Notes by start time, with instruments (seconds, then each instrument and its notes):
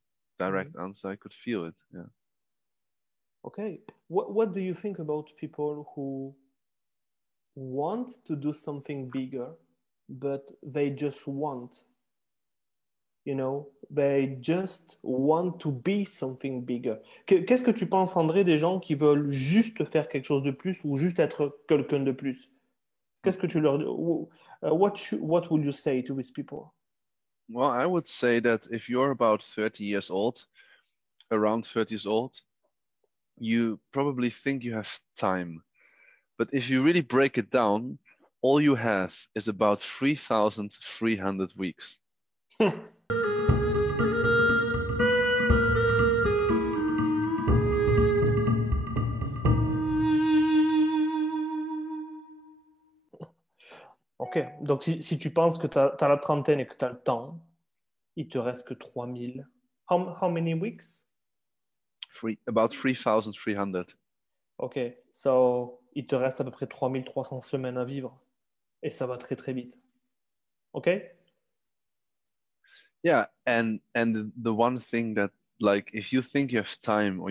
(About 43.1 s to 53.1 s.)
Already playing: clarinet A#4
43.24 clarinet G#4, high woodblock
43.39 taiko high, high woodblock
43.49 taiko, taiko mid, taiko high, high woodblock
43.74 clarinet G#4, taiko mid, high woodblock
43.89 taiko mid, high woodblock
43.99 clarinet A#4, taiko mid, taiko high, high woodblock
44.05 clarinet G#4
44.13 clarinet A#4
44.24 clarinet A#4, taiko mid, taiko high, high woodblock
44.39 taiko high, high woodblock
44.49 taiko mid, taiko high, high woodblock
44.74 taiko, high woodblock
44.89 taiko mid, taiko high, high woodblock
45.00 clarinet B4, taiko high, high woodblock
45.39 taiko high, high woodblock
45.49 clarinet A#4, taiko, taiko low-mid, taiko high, high woodblock
45.65 taiko low-mid
45.75 clarinet A#4, taiko low-mid, high woodblock
45.89 taiko low-mid, taiko high, high woodblock
45.99 taiko, taiko high, high woodblock
46.24 clarinet G#4, taiko, taiko high, high woodblock
46.39 high woodblock
46.49 clarinet E4, taiko high, high woodblock
46.73 clarinet D#4, high woodblock
46.88 taiko high, high woodblock
46.98 taiko low-mid, taiko high, high woodblock
47.24 clarinet E4, high woodblock
47.38 taiko high, high woodblock
47.47 clarinet G#4, taiko, taiko low-mid, taiko mid, taiko high, high woodblock
47.73 high woodblock
47.87 taiko low-mid, taiko mid, taiko high, high woodblock
47.98 taiko, taiko high, high woodblock
48.22 taiko low-mid, taiko mid, taiko high, high woodblock
48.37 taiko high, high woodblock
48.47 taiko low-mid, taiko mid, taiko high, high woodblock
48.72 taiko, high woodblock
48.87 taiko high, high woodblock
48.96 taiko low-mid, taiko mid, taiko high, high woodblock
49.21 taiko low-mid, taiko mid, high woodblock
49.36 high woodblock
49.45 clarinet D#4, taiko, taiko low-mid, taiko mid, taiko high, high woodblock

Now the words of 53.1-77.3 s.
Ok, donc si, si, tu penses que tu as, as, la trentaine et que tu as le temps, il te reste que 3000. How, how many weeks? Three, about 3,300. Ok, so il te reste à peu près 3300 semaines à vivre. Et ça va très très vite. Ok? Yeah, and and the one thing that like if you think you have time or